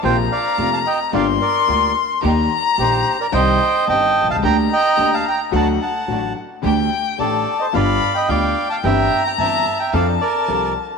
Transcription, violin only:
\new Staff \with { instrumentName = "Violin" } { \time 4/4 \key g \minor \tempo 4 = 109 bes''2 c'''2 | bes''2 g''4 a''4 | bes''2 fis''4. r8 | g''4 a''4 b''4 g''4 |
bes''2 a''2 | }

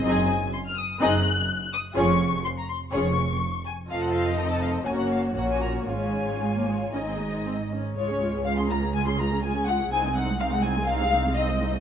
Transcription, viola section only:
\new Staff \with { instrumentName = "Viola section" } { \time 4/4 \key des \major \tempo 4 = 124 << { ees'8 r4. ees'8 r4. | f'8 r4. f'8 r4. | f'4 ees'4 des'4 des'4 | des'4 aes16 bes16 aes8 des'16 c'16 aes8 c'8 des'8 |
f'16 aes'16 f'16 aes'16 f'16 aes'16 f'16 aes'16 f'16 aes'16 f'16 aes'16 f'16 aes'16 f'16 aes'16 | ees'16 c'16 ees'16 c'16 ees'16 c'16 ees'16 c'16 ees'16 c'16 ees'16 c'16 ees'16 c'16 ees'16 c'16 | } \\ { c'8 r4. c'8 r4. | des'8 r4. des'8 r4. | c'2 bes4 bes4 | aes4 r2. |
aes16 des'16 aes16 des'16 aes16 des'16 aes16 des'16 aes16 des'16 aes16 des'16 aes16 des'16 aes16 des'16 | c'16 aes16 c'16 aes16 c'16 aes16 c'16 aes16 c'16 aes16 c'16 aes16 c'16 aes16 c'16 aes16 | } >> }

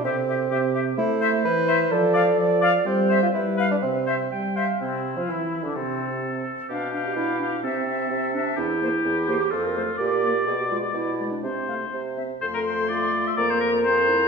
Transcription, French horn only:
\new Staff \with { instrumentName = "French horn" } { \time 2/4 \key c \major \tempo 4 = 127 c4 c4 | a4 e4 | f4 f4 | g4 g4 |
c4 g4 | c8. f16 e8. d16 | c4. r8 | d'8 d'8 d'8 d'8 |
c'8 c'8 c'8 c'8 | \key f \major r8 bes8 r8 bes8 | r8 a8 r8 bes8 | r8 gis8 r8 gis8 |
r8 a8 r8 c'8 | a'4 f'4 | bes'2 | }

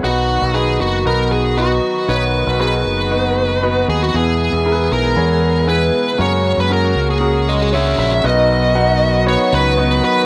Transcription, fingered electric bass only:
\new Staff \with { instrumentName = "Fingered electric bass" } { \clef bass \time 4/4 \key b \major \tempo 4 = 117 b,,8. b,,8. fis,,8 b,,4. r8 | b,,8. b,,8. fis,,2 dis,8 | e,8. e,8. b,,8 e,4. r8 | fis,8. fis,8. cis,2 ais,,8 |
b,,2~ b,,16 r16 cis,4 r8 | }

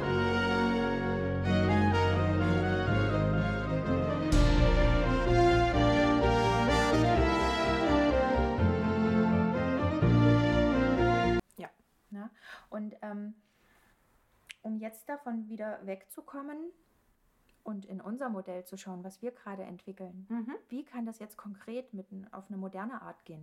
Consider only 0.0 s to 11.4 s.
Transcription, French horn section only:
\new Staff \with { instrumentName = "French horn section" } { \time 3/4 \key ees \dorian \tempo 4 = 126 << { ges'2. | ees'4 ees'2 | ees'2 <c' f'>8 d'16 ees'16 | \key bes \major d'4. c'8 f'4 |
d'4 bes4 d'8 ees'16 f'16 | e'4. d'8 c'8 bes8 | a2 c'8 d'16 ees'16 | d'4. c'8 f'4 | } \\ { des'2 des'4 | bes4 bes2 | c2 c'8 r8 | r2. |
r2. | r2. | r2. | r2. | } >> }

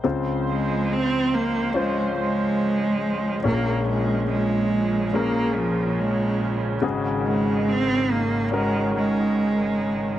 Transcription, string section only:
\new Staff \with { instrumentName = "String section" } { \clef bass \time 4/4 \key des \major \tempo 4 = 71 << { c''1 | des1~ | des1 | } \\ { <des, des f>1 | <bes, aes>1 | <aes, ees aes>1 | } >> }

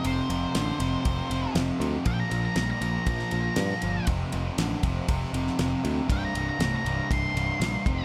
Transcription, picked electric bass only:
\new Staff \with { instrumentName = "Picked electric bass" } { \clef bass \time 4/4 \key f \major \tempo 4 = 119 f,,8 f,,8 a,,8 f,,8 f,,8 f,,8 f,,8 d,8 | bes,,8 bes,,8 bes,,8 bes,,8 bes,,8 bes,,8 g,8 g,,8 | f,,8 f,,8 a,,8 f,,8 f,,8 f,,8 f,,8 d,8 | c,,8 c,,8 c,,8 c,,8 c,,8 c,,8 bes,,8 f,,8 | }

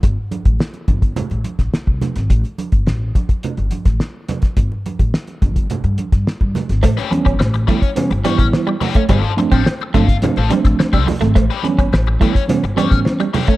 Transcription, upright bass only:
\new Staff \with { instrumentName = "Upright bass" } { \clef bass \time 4/4 \key g \lydian \tempo 4 = 106 g,,16 r8 a,,16 r8 g,,8 r16 a,,16 r16 a,,16 r16 c,16 r16 gis,,16 | a,,16 r8 g,,16 a,,8 r8. g,,16 r16 a,,16 r4 | g,,16 r8 a,,16 r8 g,,8 r16 g,16 r16 g,16 r16 g,16 r16 gis,,16 | a,,16 r8 g,,16 a,,8 r8. g,,16 r16 a,,16 r4 |
g,,16 r8 a,,16 r8 g,,8 r16 a,,16 r16 a,,16 r16 c,16 r16 gis,,16 | a,,16 r8 g,,16 a,,8 r8. g,,16 r16 a,,16 r4 | }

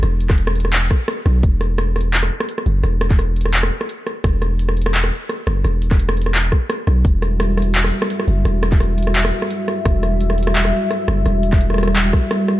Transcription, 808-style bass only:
\new Staff \with { instrumentName = "808-style bass" } { \clef bass \time 4/4 \key e \minor \tempo 4 = 171 e,,2~ e,,8 r4 b,,8 | e,,2~ e,,8 r4 fis,,8 | e,,2~ e,,8 r4. | e,,2~ e,,8 r4 fis,,8 |
e,,2~ e,,8 r4 b,,8 | e,,2~ e,,8 r4 fis,,8 | e,,2~ e,,8 r4. | e,,2~ e,,8 r4 fis,,8 |
e,,2~ e,,8 r4. | }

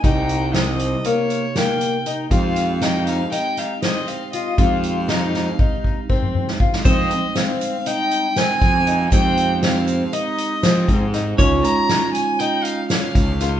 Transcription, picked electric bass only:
\new Staff \with { instrumentName = "Picked electric bass" } { \clef bass \time 9/8 \key f \minor \tempo 4. = 79 c,2 r2 r8 | f,2 r2 r8 | f,2 r2 r8 | f,8 r2. f,4 |
f,2 r4 f8 aes,4 | des,8 r2. des,4 | }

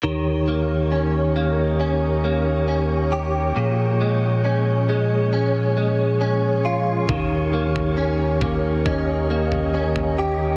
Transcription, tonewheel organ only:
<<
  \new Staff \with { instrumentName = "Tonewheel organ" } { \time 4/4 \key ees \mixolydian \tempo 4 = 68 des''1~ | des''1~ | des''2 ees''2 | }
  \new Staff \with { instrumentName = "Tonewheel organ" } { \clef bass \time 4/4 \key ees \mixolydian <ees, ees g'>1 | <bes, f aes'>1 | <ees, ees g'>1 | }
>>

